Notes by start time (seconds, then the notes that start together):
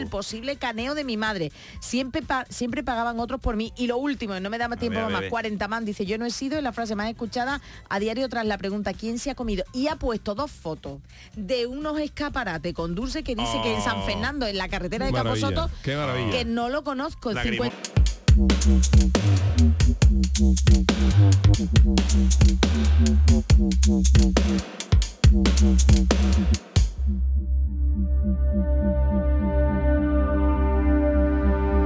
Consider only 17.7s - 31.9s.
17.85 closed hi-hat
17.97 kick
18.06 open hi-hat
18.28 C2, kick, closed hi-hat
18.50 snare, closed hi-hat
18.62 closed hi-hat, shaker
18.83 shaker
18.93 kick, closed hi-hat
18.97 closed hi-hat
19.00 closed hi-hat
19.15 G2, snare, closed hi-hat
19.27 closed hi-hat
19.37 closed hi-hat
19.49 D#2
19.58 closed hi-hat
19.80 kick, open hi-hat
20.02 C2, kick, closed hi-hat
20.24 closed hi-hat
20.35 closed hi-hat, shaker
20.57 shaker
20.67 kick, closed hi-hat
20.71 closed hi-hat
20.74 closed hi-hat
20.89 snare, closed hi-hat
21.01 closed hi-hat
21.11 G2, closed hi-hat
21.32 closed hi-hat
21.44 kick
21.54 C2, open hi-hat
21.76 C2, kick, closed hi-hat
21.98 snare, closed hi-hat
22.09 closed hi-hat, shaker
22.31 shaker
22.41 kick, closed hi-hat
22.45 closed hi-hat
22.48 closed hi-hat
22.63 D2, snare, closed hi-hat
22.75 closed hi-hat
22.85 closed hi-hat
23.06 closed hi-hat
23.28 kick, open hi-hat
23.50 C2, kick, closed hi-hat
23.71 closed hi-hat
23.83 closed hi-hat, shaker
24.05 shaker
24.15 kick, closed hi-hat
24.19 closed hi-hat
24.22 closed hi-hat
24.37 snare, closed hi-hat
24.49 closed hi-hat
24.58 closed hi-hat
24.80 closed hi-hat
24.92 kick
25.02 open hi-hat
25.24 C2, kick, closed hi-hat
25.46 snare, closed hi-hat
25.57 closed hi-hat, shaker
25.79 shaker
25.89 kick, closed hi-hat, open hi-hat
25.96 closed hi-hat
26.11 snare, closed hi-hat
26.23 closed hi-hat
26.32 C2, closed hi-hat
26.54 closed hi-hat
26.76 kick, open hi-hat
26.98 C2 C3 G3 D4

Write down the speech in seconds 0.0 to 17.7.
del posible caneo de mi madre. Siempre, pa- siempre pagaban otros por mí. Y lo último, no me da más tiempo ver, más, ver. 40 man, dice, yo no he sido, es la frase más escuchada a diario tras la pregunta, ¿quién se ha comido? Y ha puesto dos fotos de unos escaparates con dulce que dice que en San Oh. Fernando, en la carretera de maravilla. que no lo conozco, el Lagrimones.